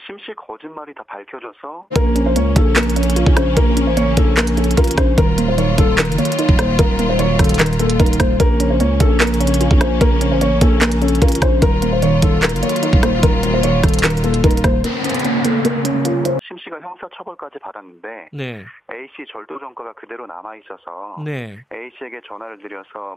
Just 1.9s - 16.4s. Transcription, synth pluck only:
X:1
M:4/4
L:1/8
Q:1/4=149
K:Bbm
V:1 name="Synth pluck"
B, D B, B, B, D F D | B, D B, B, B, D F D | E, B, E, E, E, B, E B, | E, B, E, E, E, B, E B, |
B, D B, B, B, D F D | B, D B, B, B, D F D | E, B, E, E, E, B, E B, | E, B, E, E, E, B, E B, |
B, D B, B, B, D F D |]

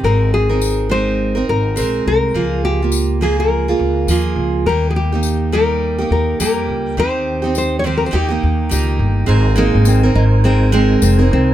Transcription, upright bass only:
X:1
M:4/4
L:1/16
Q:"Swing 16ths" 1/4=104
K:Ab
V:1 name="Upright bass" clef=bass
A,,,8- A,,,2 A,,,2 B,,,2 C,,2 | D,,8- D,,2 D,,2 E,,2 D,,2 | E,,8- E,,2 E,,2 F,,2 D,,2 | E,,8 E,,2 E,,2 D,,2 G,,,2 |
A,,,3 A,,,3 A,,,6 F,,,2 C,,2 |]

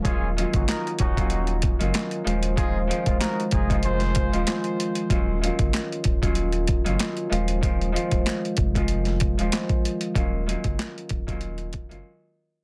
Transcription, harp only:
X:1
M:4/4
L:1/16
Q:"Swing 16ths" 1/4=95
K:Ebdor
V:1 name="Harp"
[E,G,B,DF]2 [E,G,B,DF]4 z [E,G,B,DF]4 [E,G,B,DF]3 [E,F,A,CF]2 | [E,F,A,CF]2 [E,F,A,CF]4 z [E,F,A,CF]3 z [E,F,A,CF]4 z | [E,G,B,DF]2 [E,G,B,DF]4 z [E,G,B,DF]4 [E,G,B,DF]3 [E,F,A,CF]2 | [E,F,A,CF]2 [E,F,A,CF]4 z [E,F,A,CF]3 z [E,F,A,CF]4 z |
[E,G,B,DF]2 [E,G,B,DF]4 z [E,G,B,DF]4 [E,G,B,DF] z4 |]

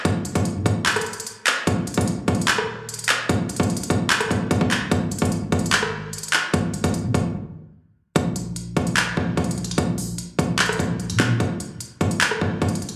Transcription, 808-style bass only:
X:1
M:4/4
L:1/16
Q:1/4=148
K:Ebdor
V:1 name="808-style bass" clef=bass
F,,,3 F,,,2 =A,, F,,,2 z8 | E,,,3 E,,,3 E,,,8- E,,,2 | E,,,3 E,,,2 F,,, E,,,4 E,,,2 E,,,4 | A,,,2 G,,, A,,,3 A,,,6 z4 |
A,,,3 A,,,2 C, A,,,2 z8 | B,,,6 B,,,4 B,,,2 B,,,4 | B,,,4 z2 B,,,4 B,,,3 B,, B,,2 | F,,,2 E,,, F,,, z2 F,,,2 z2 F,,,2 F,,,2 z2 |]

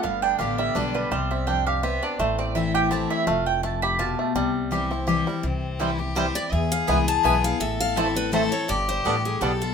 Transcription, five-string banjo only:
X:1
M:3/4
L:1/8
Q:"Swing" 1/4=166
K:C
V:1 name="Five-string banjo"
B, D G G, D G, | G, C D G C D | A, C E G C E | A,2 A, G F A, |
G,2 G C G G, | z2 [G,CE] z [G,CE] z | z2 [^G,B,E] z [G,B,E] z | z2 [A,CE] z [A,CE] z |
z2 [G,B,D] z [G,B,D] z |]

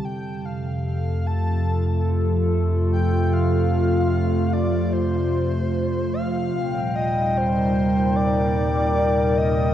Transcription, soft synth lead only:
X:1
M:4/4
L:1/8
Q:1/4=74
K:Flyd
V:1 name="Soft synth lead"
g f f a2 z2 g | f3 d c3 f- | f _e c2 d3 e |]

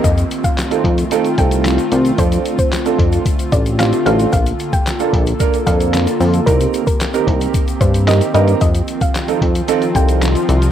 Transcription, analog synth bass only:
X:1
M:4/4
L:1/8
Q:1/4=112
K:Fmix
V:1 name="Analog synth bass" clef=bass
F,, z2 F,, z C,,2 C,, | F,, z2 F,, z A,,,2 A,,, | B,,, z2 B,,, z F,,2 F,, | C,, z2 C,, z G,,2 G,, |
F,, z2 F,, z C,,2 C,, |]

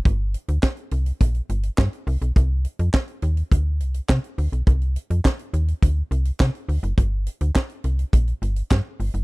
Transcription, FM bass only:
X:1
M:4/4
L:1/16
Q:1/4=104
K:Cdor
V:1 name="FM bass" clef=bass
G,,,3 D,, z2 C,,2 B,,,2 G,,,2 G,, z C,, =B,,, | C,,3 F,, z2 E,,2 D,,2 C,,2 C, z D,, =B,,, | C,,3 F,, z2 E,,2 D,,2 C,,2 C, z D,, ^F,,, | G,,,3 D,, z2 C,,2 B,,,2 G,,,2 G,, z G,,, ^F,,, |]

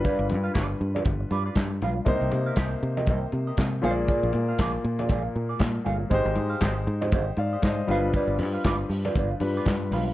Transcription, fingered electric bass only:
X:1
M:4/4
L:1/16
Q:"Swing 16ths" 1/4=118
K:Gphr
V:1 name="Fingered electric bass" clef=bass
z G,,, G,,2 G,,,2 G,,2 G,,,2 G,,2 G,,2 =B,,,2 | C,, C,, C,2 C,,2 C,2 C,,2 C,2 C,2 B,,,2- | B,,, B,,, B,,2 B,,,2 B,,2 B,,,2 B,,2 B,,2 G,,,2 | A,,, A,,, A,,2 A,,,2 A,,2 A,,,2 A,,2 A,,2 G,,,2- |
G,,, G,,, G,,2 G,,,2 G,,2 G,,,2 G,,2 G,,2 =B,,,2 |]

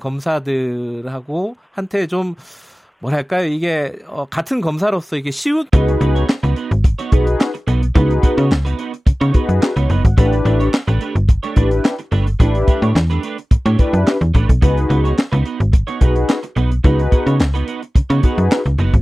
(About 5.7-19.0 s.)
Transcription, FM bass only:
X:1
M:4/4
L:1/16
Q:1/4=108
K:C#m
V:1 name="FM bass" clef=bass
C,,2 C,,2 z C,, z G,,,2 z B,,,2 z2 B,,,2 | C,,2 z C, C,,2 z2 C, C, z F,, z C,, F,,, G,,, | A,,,2 A,,,2 z A,,, z =G,,,2 z A,,,2 z2 G,,,2 | A,,,2 z A,, E,,2 z2 A,, A,, z F,, z E,, A,,, B,,, |
C,,2 C,,2 z C,, z G,,,2 z B,,,2 z2 B,,,2 | C,,2 z C, C,,2 z2 C, C, z F,, z C,, F,,, G,,, |]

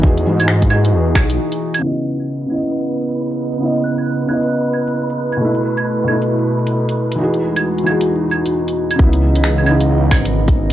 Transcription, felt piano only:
X:1
M:4/4
L:1/8
Q:"Swing 16ths" 1/4=134
K:C#m
V:1 name="Felt piano"
[E,DFG]3 [E,DFG]4- [E,DFG] | [C,B,Ed]3 [C,B,Ed]4- [C,B,Ed] | [C,B,Ed]3 [C,B,Ed]4- [C,B,Ed] | [B,,A,E]3 [B,,A,E]4- [B,,A,E] |
[E,DFG]3 [E,DFG]4- [E,DFG] | [C,B,DE]3 [C,B,DE]4- [C,B,DE] |]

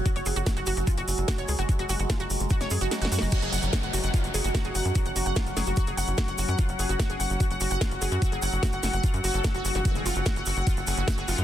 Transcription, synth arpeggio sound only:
X:1
M:4/4
L:1/16
Q:1/4=147
K:F#m
V:1 name="Synth arpeggio sound"
F c G F F F F F ^E F z2 F c G F | F F F F ^E F z2 F c G F F F F F | F G f z F f F f ^E z G F F G f z | F f F f ^E z G F F G f z F f F f |
^E z G F F G f z F f F f E z G F | F G f z F f F f ^E z F A A F F F | F G ^E z F f F f E z G F F G E z |]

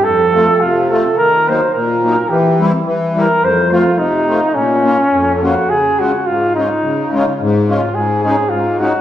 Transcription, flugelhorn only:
X:1
M:2/4
L:1/16
Q:1/4=107
K:Bbm
V:1 name="Flugelhorn"
=A4 F2 A2 | B2 c2 B4 | =G2 z4 B2 | c2 F2 E4 |
D4- D3/2 =A/2 G2 | [K:Db] A2 G2 F2 E2- | E4 z2 F2 | A2 A2 F2 G2 |]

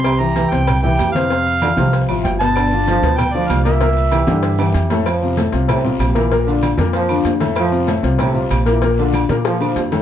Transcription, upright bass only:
X:1
M:4/4
L:1/8
Q:1/4=192
K:F
V:1 name="Upright bass" clef=bass
C,,3 C,,3 F,,2- | F,,3 C,,2 A,,, G,,,2- | G,,,3 D,,3 C,,2- | C,,3 G,,3 F,,2- |
F,,3 C,,3 B,,,2- | B,,,3 F,,3 F,,2- | F,,3 C,,3 B,,,2- | B,,,3 B,,3 F,,2 |]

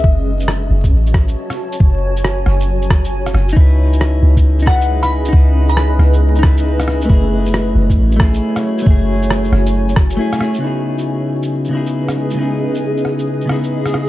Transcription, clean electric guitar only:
X:1
M:4/4
L:1/8
Q:"Swing 16ths" 1/4=136
K:C#m
V:1 name="Clean electric guitar"
z8 | z8 | [DEB]4- [DEB] [DEB]3 | [DEB]4- [DEB] [DEB]3 |
[A,EG]4- [A,EG] [A,EG]3 | [A,EG]4- [A,EG] z [A,EG] [A,EG] | [C,B,DEG]4- [C,B,DEG] [C,B,DEG]3 | [C,B,DEG]4- [C,B,DEG] [C,B,DEG]3 |]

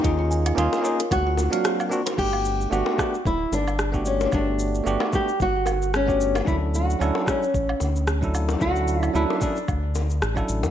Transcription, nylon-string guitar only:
X:1
M:4/4
L:1/16
Q:"Swing 16ths" 1/4=112
K:Ddor
V:1 name="Nylon-string guitar"
_E4 F4 ^F6 z2 | [K:Glyd] G4 F4 E2 D4 C2 | D6 G2 F4 C3 z | E2 F4 C8 z2 |
F4 E2 D8 z2 |]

